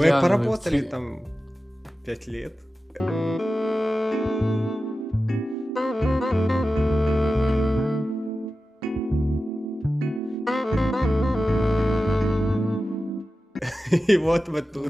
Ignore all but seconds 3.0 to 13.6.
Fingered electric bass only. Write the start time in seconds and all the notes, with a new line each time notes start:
3.07 A2
4.25 muted fingered electric bass stroke
4.41 A2
5.13 A2
6.02 D2
6.32 F#2
6.61 D2
6.77 D2
6.90 D2
7.35 C2
7.77 D3
8.96 muted fingered electric bass stroke
9.11 D2
9.84 D3
10.72 A1
11.01 C#2
11.31 A1
11.47 A1
11.60 A1
12.07 G1
12.49 A2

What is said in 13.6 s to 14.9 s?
І от ми тут.